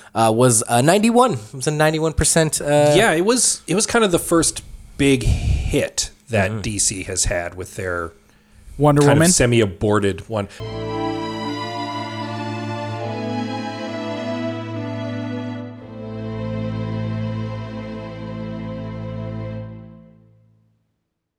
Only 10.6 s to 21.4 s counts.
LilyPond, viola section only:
\new Staff \with { instrumentName = "Viola section" } { \time 3/4 \key a \minor \tempo 4 = 64 << { e'4 d'2 | b8 c'8 d'8 e'8 d'8 r8 | c'2.~ | c'2. | } \\ { a4 d'2~ | d'4 b4 b8 r8 | a2.~ | a2. | } >> }